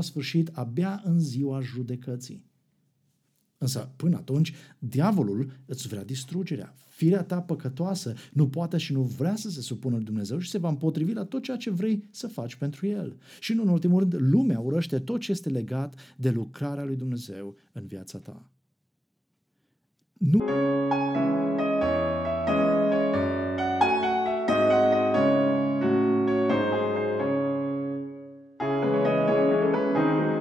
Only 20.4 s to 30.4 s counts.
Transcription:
20.48 C#3 C#5
20.91 G#5
21.14 E3 G#3 C#4 E5
21.58 D#5
21.81 E2 C#5
22.25 E5
22.47 E3 G#3 C#4 D#5
22.92 C#5
23.13 F#2 D5
23.58 F#5
23.81 A3 F#4 G#5
24.03 F#5
24.26 E5
24.48 G#2 G#3 C4 F#4 D#5
24.70 F#5
24.92 D#5
25.14 C#3 G#3 C#4 E4 C#5
25.81 A2 F#3 C#4 F#4
26.27 C#5
26.49 G#2 F#3 D#4 G#4 C5
26.72 G#4
26.96 C5
27.19 C#3 C#4 G#4 C#5
28.60 C#3 C#4 E4 G#4
28.82 E3 G#3 C#4 B4
28.94 C#5
29.05 E3 G#3 C#4 D#5
29.27 E3 G#3 C#4 E4 G#4 C#5
29.51 E3 G#3 C#4
29.61 A4
29.73 E3 G#3 C#4 B4
29.95 D#3 C4 D#4 G#4
30.18 F#3 G#3 C4

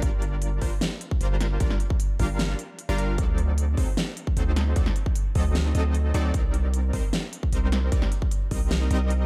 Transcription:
0.02 G1 G3 D4 F4 A#4 D5, kick, closed hi-hat
0.22 closed hi-hat
0.42 closed hi-hat
0.61 G1 G3 D4 F4 A#4 C5, kick, open hi-hat
0.81 snare, closed hi-hat
1.01 closed hi-hat
1.11 kick
1.21 G1 G3 D4 F4 A#4 C5, closed hi-hat
1.41 snare, closed hi-hat
1.60 G1 G3 D4 F4 A#4 D5, kick, closed hi-hat
1.70 snare
1.80 closed hi-hat
1.90 kick
2.00 closed hi-hat
2.19 G1 G3 D4 F4 A#4 F5, kick, open hi-hat
2.39 snare, closed hi-hat
2.59 closed hi-hat
2.79 closed hi-hat
2.89 G1 G3 D4 F4 A#4 F5
2.98 closed hi-hat
3.18 D2 F#3 C4 D#4 A4 D5, kick, closed hi-hat
3.38 closed hi-hat
3.58 closed hi-hat
3.77 D2 F#3 C4 D#4 A4 C5, kick, open hi-hat
3.97 snare, closed hi-hat
4.17 closed hi-hat
4.27 kick
4.37 D2 F#3 C4 D#4 A4 C5, closed hi-hat
4.56 snare, closed hi-hat
4.76 D2 F#3 C4 D#4 A4 D5, kick, closed hi-hat
4.86 snare
4.96 closed hi-hat
5.06 kick
5.15 closed hi-hat
5.35 D2 F#3 C4 D#4 A4 D#5, kick, open hi-hat
5.55 snare, closed hi-hat
5.75 D2 F#3 C4 D#4 A4 D#5, closed hi-hat
5.95 closed hi-hat
6.14 D2 F#3 C4 D#4 A4 D5, closed hi-hat
6.34 C2 C4 D#4 A#4 D5, kick, closed hi-hat
6.54 closed hi-hat
6.74 closed hi-hat
6.93 C2 G3 C4 D#4 A#4 C5, kick, open hi-hat
7.13 snare, closed hi-hat
7.33 closed hi-hat
7.43 kick
7.53 C2 G3 C4 D#4 A#4 C5, closed hi-hat
7.72 snare, closed hi-hat
7.92 C2 G3 C4 D#4 A#4 D5, kick, closed hi-hat
8.02 snare
8.12 closed hi-hat
8.22 kick
8.31 closed hi-hat
8.51 C2 G3 C4 D#4 A#4 D#5, kick, open hi-hat
8.71 snare, closed hi-hat
8.91 C2 G3 C4 D#4 A#4 D#5, closed hi-hat
9.10 closed hi-hat

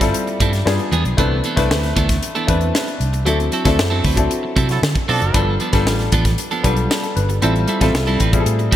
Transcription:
Already playing: G1 A4
0.00 G3 C4 E4 F4 A4, muted clean electric guitar stroke, kick, snare, closed hi-hat
0.14 muted clean electric guitar stroke, closed hi-hat
0.27 muted clean electric guitar stroke, closed hi-hat
0.40 G2 G3 C4 E4 A4, kick, closed hi-hat
0.53 muted clean electric guitar stroke, snare, closed hi-hat
0.65 G2 G3 B3 D4 F4 G#4, snare
0.79 muted clean electric guitar stroke, closed hi-hat
0.92 E2 F3 B3 D4 G#4, closed hi-hat
1.05 B1, muted clean electric guitar stroke, closed hi-hat
1.17 C2 E3 A3 B3 C4 D4 E4 A4 B4, kick, closed hi-hat
1.44 E3 B3 D4 A4, closed hi-hat
1.56 C2 E3 A3 B3 C4 D4 E4 A4 B4, kick, snare, closed hi-hat
1.70 D2, muted clean electric guitar stroke, snare
1.83 muted clean electric guitar stroke, snare, closed hi-hat
1.96 D2 E3 B3 D4 A4, kick, closed hi-hat
2.09 muted clean electric guitar stroke, kick, snare, closed hi-hat
2.23 muted clean electric guitar stroke, closed hi-hat
2.35 E3 B3 D4 A4, closed hi-hat
2.47 E2 E3 A3 B3 C4 D4 E4 B4, kick, closed hi-hat
2.61 muted clean electric guitar stroke, closed hi-hat
2.74 muted clean electric guitar stroke, snare
2.87 muted clean electric guitar stroke, closed hi-hat
3.00 C2, closed hi-hat
3.13 muted clean electric guitar stroke, closed hi-hat
3.25 D2 F#3 C4 D4 E4 A4, closed hi-hat
3.39 muted clean electric guitar stroke, closed hi-hat
3.52 F#3 C4 E4 A4, closed hi-hat
3.64 D2 F#3 C4 D4 E4 A4, kick, snare, closed hi-hat
3.78 F#2, muted clean electric guitar stroke, snare
3.90 F#3 C4 E4 A4
4.04 D2 F#3 C4 E4 B4, kick, open hi-hat
4.16 F#3 C4 D4 E4 A4, muted clean electric guitar stroke, kick, closed hi-hat
4.30 muted clean electric guitar stroke, closed hi-hat
4.43 muted clean electric guitar stroke
4.56 C3 F#3 C4 E4 A4, kick, closed hi-hat
4.69 F#3 E4 A4, muted clean electric guitar stroke, snare, closed hi-hat
4.83 D3, snare
4.95 muted clean electric guitar stroke, kick, closed hi-hat
5.08 B2 F3 F#3 C4 D4 E4 A4, open hi-hat
5.22 F#1, muted clean electric guitar stroke, closed hi-hat
5.33 G1 F3 G3 B3 D4 F4 A4, kick, closed hi-hat
5.60 F3 B3 D4 A4, closed hi-hat
5.72 G1 F3 G3 B3 D4 F4 A4, kick, snare, closed hi-hat
5.86 A1, muted clean electric guitar stroke, snare
5.99 muted clean electric guitar stroke, snare, closed hi-hat
6.12 A1 F3 B3 D4 A4, kick, closed hi-hat
6.25 muted clean electric guitar stroke, kick, snare, closed hi-hat
6.38 muted clean electric guitar stroke, closed hi-hat
6.51 F3 B3 D4 A4, closed hi-hat
6.63 B1 F3 G3 B3 D4 F4 A4 B4, kick, closed hi-hat
6.76 muted clean electric guitar stroke, closed hi-hat
6.90 muted clean electric guitar stroke, snare
7.03 A4, muted clean electric guitar stroke, closed hi-hat
7.16 G1 D4 B4, closed hi-hat
7.29 A4, muted clean electric guitar stroke, closed hi-hat
7.42 A1 G3 C4 E4 F4 A4, closed hi-hat
7.55 muted clean electric guitar stroke, closed hi-hat
7.68 G3 C4 E4 A4, closed hi-hat
7.80 A1 G3 C4 E4 F4 A4, kick, snare, closed hi-hat
7.93 C2, muted clean electric guitar stroke, snare
8.07 G3 C4 E4 A4, closed hi-hat
8.20 A1 G3 C4 E4 B4, kick, closed hi-hat
8.32 G3 C4 E4 F4 G#4, muted clean electric guitar stroke, kick, closed hi-hat
8.40 A4
8.46 A2, muted clean electric guitar stroke, closed hi-hat
8.59 muted clean electric guitar stroke, closed hi-hat
8.71 G3 C4, kick, closed hi-hat

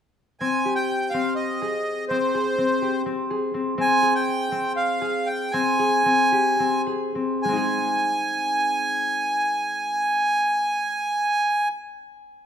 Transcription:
0.40 C4 G#5
0.65 G4
0.75 G5
1.10 C4 F5
1.35 D#5
1.62 G#4
2.08 C4 C5
2.35 G#4
2.58 C4
2.82 G4
3.06 C4
3.30 G#4
3.54 C4
3.78 C4 G#5
4.02 G#4
4.15 G5
4.52 C4
4.76 F5
5.01 G#4
5.26 G5
5.51 C4 G#5
5.79 G#4
6.06 C4
6.32 G4
6.60 C4
6.87 G#4
7.15 C4
7.42 G#3 G#5
7.49 C4 D#4
7.57 G#4

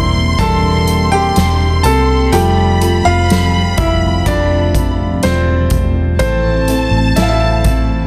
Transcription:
Already playing: E1 D3 E3 G3 A#3 C4 D4 E4 G4 A#4 C5 E5 C6
0.39 E1 E3 G3 C4 G4 A4 A#4 A5, kick, closed hi-hat
0.88 closed hi-hat
1.12 G4 G5
1.36 E1 G3 C4 G4 A#4, snare, closed hi-hat
1.83 C2 C4 G4 A4 A#4 A5, closed hi-hat
2.31 F1 F3 G3 A3 C4 F4 G4 A4 G5 B5, closed hi-hat
2.81 C4 F4 A4, closed hi-hat
3.05 F1 F4 F5
3.29 G3 C4 F4 A4, snare, closed hi-hat
3.78 F1 E4 E5, kick, closed hi-hat
4.26 F1 F3 G3 C4 D4 F4 A4 D5, kick, closed hi-hat
4.75 kick, closed hi-hat
5.23 E1 G3 C4 F4 A4 C5, snare, closed hi-hat
5.70 E1, kick, closed hi-hat
6.19 A1 A2 E3 A3 C4 E4 A4 C5 A5, kick, closed hi-hat
6.68 A3 C4 E4 A4, closed hi-hat
6.91 A1
7.16 A3 C4 E4 A4 E5, snare, closed hi-hat
7.22 F5
7.29 E4 E5
7.64 A3 C4 E4 A4, kick, closed hi-hat

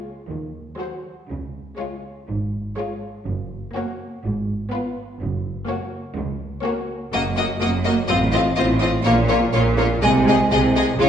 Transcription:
Already playing: G#3 F4 C#5
0.30 D#2 D#3
0.79 F#3 F#4 C5
1.29 C#2 C#3
1.78 G#3 F4 C#5
2.28 G#1 G#2
2.77 G#3 F4 C#5
3.26 F#1 F#2
3.75 A#3 F#4 C#5
4.24 G#1 G#2
4.72 B3 F4 B4
5.20 F#1 F#2
5.68 A#3 F#4 C#5
6.16 C#2
6.64 A#3 F#4 C#5
7.13 F#1 F#2 A#3 F#4 D#5
7.37 A#3 F#4 D#5
7.60 F#1 F#2 A#3 F#4 D#5
7.85 A#3 F#4 D#5
8.08 A1 A2 C4 F4 D#5
8.32 C4 F4 D#5
8.56 A1 A2 C4 F4 D#5
8.80 C4 F4 D#5
9.04 A#1 A#2 A#3 F4 C#5
9.29 A#3 F4 C#5
9.54 A#1 A#2 A#3 F4 C#5
9.77 A#3 F4 C#5
10.02 C2 C3 G#3 G#4 D#5
10.27 G#3 G#4 D#5
10.51 C2 C3 G#3 G#4 D#5
10.76 G#3 G#4 D#5
10.99 C#2 C#3 G#3 F4 C#5

